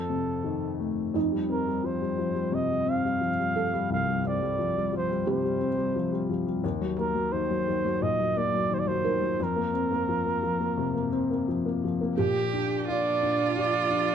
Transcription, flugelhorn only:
0.00 0.76 A4 medium
1.51 1.87 A#4 medium
1.85 2.56 C5 medium
2.54 2.91 D#5 medium
2.90 3.91 F5 medium
3.92 4.28 F5 medium
4.27 4.94 D5 medium
4.96 5.26 C5 medium
5.30 6.27 C5 medium
6.99 7.34 A#4 medium
7.32 8.04 C5 medium
8.02 8.39 D#5 medium
8.38 8.76 D5 medium
8.74 8.81 C5 medium
8.79 8.89 D5 medium
8.88 9.45 C5 medium
9.43 11.49 A#4 medium
12.89 13.53 D5 medium
13.60 14.14 D5 loud

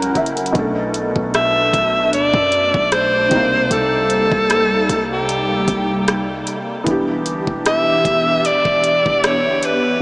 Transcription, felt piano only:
0.00 0.51 F#3 medium
0.00 0.52 C#4 medium
0.00 0.53 E4 medium
0.00 0.54 A#4 medium
0.00 0.13 F#5 medium
0.00 0.57 A#5 medium
0.17 0.53 E5 medium
0.53 3.26 B2 medium
0.53 3.27 A3 medium
0.57 3.28 D4 medium
0.57 3.29 A4 medium
3.29 6.42 C3 medium
3.29 6.43 C4 medium
3.33 6.45 A#3 medium
3.33 6.44 D#4 medium
6.84 9.97 E3 medium
6.84 9.98 B3 medium
6.88 9.99 D4 medium
6.88 10.00 G4 medium

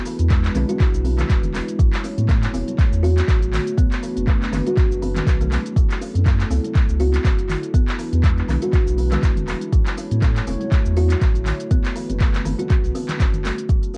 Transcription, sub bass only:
0.19 0.49 E2 medium
0.55 0.64 B1 medium
0.94 1.23 B1 medium
1.30 1.60 E1 loud
1.79 1.88 A1 medium
2.18 2.47 A2 medium
2.53 2.62 E1 medium
2.92 3.22 E2 loud
3.28 3.59 A1 loud
3.78 3.86 B1 loud
4.17 4.46 F#1 medium
4.52 4.61 F#1 medium
4.91 5.20 F#1 medium
5.27 5.57 B1 loud
5.76 5.85 F#1 loud
6.15 6.44 F#2 medium
6.50 6.59 C#2 medium
6.89 7.19 C#2 medium
7.25 7.55 F#1 loud
7.74 7.83 E1 loud
8.13 8.42 E2 medium
8.49 8.58 B1 medium
8.87 9.17 B1 medium
9.23 9.54 E1 loud
9.73 9.82 A1 loud
10.11 10.41 A2 medium
10.47 10.56 E1 medium
10.86 11.15 E2 medium
11.21 11.52 A1 loud
11.71 11.80 B1 loud
12.09 12.39 F#1 medium
12.46 12.54 F#1 medium
12.84 12.91 B1 medium
13.20 13.50 F#1 loud
13.69 13.78 F#1 medium

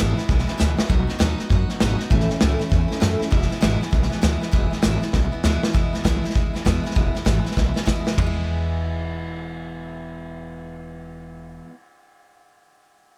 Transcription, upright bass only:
0.00 0.16 G#1 loud
0.19 muted upright bass stroke medium
0.29 0.45 B1 medium
0.61 0.76 D2 loud
0.79 muted upright bass stroke medium
0.90 1.06 B1 loud
1.20 1.36 D#2 medium
1.40 muted upright bass stroke medium
1.51 1.67 F#2 medium
1.70 muted upright bass stroke medium
1.81 1.97 G#1 loud
2.01 muted upright bass stroke medium
2.11 2.27 A1 loud
2.31 muted upright bass stroke medium
2.42 2.58 C#2 loud
2.61 muted upright bass stroke medium
2.72 2.88 E2 loud
2.91 muted upright bass stroke medium
3.02 3.18 F#2 medium
3.21 muted upright bass stroke medium
3.33 3.48 E1 loud
3.51 muted upright bass stroke medium
3.62 3.78 G#1 medium
3.82 muted upright bass stroke medium
3.93 4.09 B1 medium
4.23 4.39 D2 loud
4.54 4.69 E1 loud
4.72 muted upright bass stroke medium
4.84 5.00 G#1 loud
5.03 muted upright bass stroke medium
5.14 5.30 B1 loud
5.33 muted upright bass stroke medium
5.44 5.60 D2 medium
5.63 muted upright bass stroke medium
5.75 5.90 E1 medium
5.94 6.03 A1 loud
6.05 6.20 B1 loud
6.24 muted upright bass stroke medium
6.36 6.51 C#2 medium
6.55 6.63 E2 medium
6.66 6.81 E2 medium
6.85 muted upright bass stroke medium
6.97 7.11 E1 medium
7.15 muted upright bass stroke medium
7.27 7.42 G#1 medium
7.45 muted upright bass stroke medium
7.57 7.72 B1 medium
7.75 muted upright bass stroke medium
7.88 8.03 D2 medium
8.06 8.15 B1 medium
8.18 11.58 E1 medium

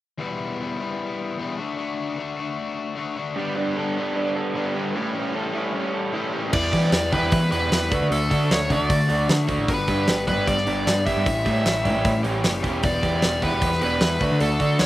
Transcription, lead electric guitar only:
6.53 7.14 D5 medium
7.12 7.49 B4 medium
7.52 8.07 B4 medium
8.12 8.52 A4 medium
8.52 8.72 C#5 medium
8.72 9.30 D5 medium
9.69 10.24 B4 medium
10.28 10.46 B4 medium
10.48 11.06 D5 medium
11.06 12.20 E5 medium
12.85 13.45 D5 medium
13.43 13.81 B4 medium
13.83 14.41 B4 medium
14.41 14.77 A4 medium
14.80 14.85 C#5 medium

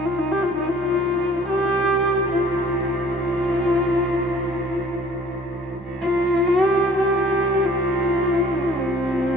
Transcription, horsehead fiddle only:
0.05 0.20 F4 medium
0.18 0.33 D#4 medium
0.31 0.44 G4 medium
0.43 0.54 F4 medium
0.56 0.70 D#4 medium
0.68 1.48 F4 medium
1.49 2.26 G4 medium
2.32 2.83 F4 medium
2.86 5.38 F4 medium
6.01 6.49 F4 medium
6.47 6.96 G4 loud
6.97 7.66 G4 medium
7.65 8.64 F4 medium
8.63 9.37 C4 medium

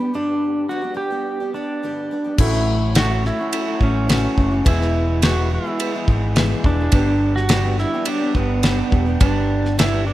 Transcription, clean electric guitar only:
2.38 2.81 A2 medium
2.38 2.95 E3 loud
2.38 2.53 A3 loud
2.38 2.52 C#4 medium
2.38 2.52 F#4 loud
2.53 2.95 A3 medium
2.53 2.96 C#4 medium
2.53 2.96 F#4 medium
2.95 3.38 A2 medium
2.95 3.24 E3 medium
2.95 3.11 A3 loud
2.95 3.10 C#4 medium
2.95 3.09 F#4 loud
3.10 3.24 A3 medium
3.10 3.24 C#4 medium
3.10 3.24 F#4 medium
3.25 muted clean electric guitar stroke soft
3.39 3.68 A3 medium
3.39 3.66 C#4 medium
3.39 3.65 F#4 medium
3.66 3.80 A3 medium
3.66 3.81 C#4 medium
3.66 3.81 F#4 medium
3.81 4.08 E3 medium
3.81 4.08 A3 medium
3.81 4.09 C#4 medium
3.81 4.09 F#4 medium
4.08 4.51 A2 medium
4.08 4.36 E3 medium
4.08 4.24 A3 loud
4.08 4.23 C#4 loud
4.08 4.22 F#4 loud
4.23 4.38 A3 medium
4.23 4.38 C#4 medium
4.23 4.39 F#4 medium
4.37 4.64 E3 medium
4.37 4.52 A3 medium
4.37 4.51 C#4 medium
4.37 4.49 F#4 medium
4.51 4.65 A3 medium
4.51 4.64 C#4 medium
4.51 4.64 F#4 medium
4.64 5.08 E2 medium
4.64 5.08 B2 loud
4.64 4.79 E3 loud
4.64 4.79 G#3 loud
4.64 4.79 B3 medium
4.64 4.77 G#4 loud
4.78 5.21 E3 medium
4.78 5.22 G#3 medium
4.78 5.23 B3 medium
4.78 5.22 G#4 medium
5.22 5.65 E2 medium
5.22 5.65 B2 medium
5.22 5.36 E3 medium
5.22 5.35 G#3 loud
5.22 5.35 B3 loud
5.22 5.34 G#4 loud
5.35 5.48 E3 medium
5.35 5.49 G#3 medium
5.35 5.50 B3 medium
5.35 5.49 G#4 medium
5.50 muted clean electric guitar stroke soft
5.64 5.93 E3 medium
5.64 5.93 G#3 medium
5.64 5.92 B3 medium
5.64 5.91 G#4 medium
5.92 6.05 E3 medium
5.92 6.06 G#3 medium
5.92 6.08 B3 medium
5.92 6.07 G#4 medium
6.06 6.35 E3 loud
6.06 6.36 G#3 medium
6.06 6.37 B3 medium
6.06 6.36 G#4 medium
6.35 6.78 E2 medium
6.35 6.78 B2 loud
6.35 6.51 E3 loud
6.35 6.51 G#3 medium
6.35 6.51 B3 loud
6.35 6.49 G#4 medium
6.50 6.64 E3 medium
6.50 6.65 G#3 medium
6.50 6.67 B3 medium
6.50 6.67 G#4 medium
6.65 6.81 E3 medium
6.65 6.80 G#3 medium
6.65 6.80 B3 medium
6.65 6.79 G#4 medium
6.80 6.93 E3 medium
6.80 6.92 G#3 medium
6.80 6.94 B3 medium
6.80 6.92 G#4 medium
6.93 7.50 G2 loud
6.93 7.36 D3 loud
6.93 7.10 G3 medium
6.93 7.09 B3 loud
6.93 7.08 D4 loud
6.93 7.07 G4 loud
7.07 7.51 G3 medium
7.07 7.51 B3 medium
7.07 7.52 D4 medium
7.07 7.52 G4 medium
7.51 8.63 G2 loud
7.51 7.93 D3 loud
7.51 7.66 G3 medium
7.51 7.65 B3 loud
7.51 7.64 D4 loud
7.51 7.64 G4 loud
7.64 7.77 G3 medium
7.64 7.78 B3 medium
7.64 7.78 D4 medium
7.64 7.78 G4 medium
7.78 muted clean electric guitar stroke soft
7.93 8.22 G3 medium
7.93 8.21 B3 medium
7.93 8.20 D4 medium
7.93 8.19 G4 medium
8.20 8.32 G3 medium
8.20 8.34 B3 medium
8.20 8.34 D4 medium
8.20 8.35 G4 medium
8.34 8.63 G3 medium
8.34 8.62 B3 medium
8.34 8.63 D4 medium
8.34 8.64 G4 medium
8.63 9.06 G2 loud
8.63 9.07 D3 loud
8.63 8.78 G3 loud
8.63 8.77 B3 loud
8.63 8.76 D4 medium
8.63 8.76 G4 loud
8.77 8.90 G3 medium
8.77 8.91 B3 medium
8.77 8.91 D4 medium
8.77 8.92 G4 medium
8.91 9.06 G3 medium
8.91 9.05 B3 medium
8.91 9.04 D4 medium
8.91 9.03 G4 medium
9.04 9.20 G3 medium
9.04 9.20 B3 medium
9.04 9.21 D4 medium
9.04 9.21 G4 medium
9.20 9.63 G2 loud
9.20 9.63 D3 medium
9.20 9.34 G3 loud
9.20 9.34 B3 medium
9.20 9.34 D4 loud
9.20 9.32 G4 loud
9.33 9.77 G3 medium
9.33 9.78 B3 medium
9.33 9.77 D4 medium
9.33 9.78 G4 medium
9.77 10.13 G2 medium
9.77 10.13 D3 medium
9.77 9.92 G3 loud
9.77 9.92 B3 medium
9.77 9.92 D4 loud
9.77 9.90 G4 loud
9.92 10.05 G3 medium
9.92 10.05 B3 medium
9.92 10.05 D4 medium
9.92 10.05 G4 medium
10.06 muted clean electric guitar stroke soft

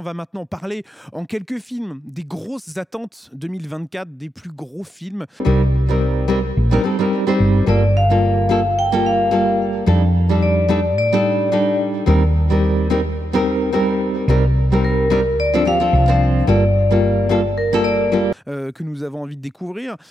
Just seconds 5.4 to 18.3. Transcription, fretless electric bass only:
5.46 6.50 C2 medium
6.57 6.77 A#1 medium
7.40 7.59 G1 medium
7.67 9.81 G1 medium
9.87 10.97 F2 medium
10.97 12.01 A2 medium
12.07 14.21 D#2 medium
14.28 15.38 C2 medium
15.38 15.92 D2 medium
15.93 16.42 C2 medium
16.48 18.33 G1 medium

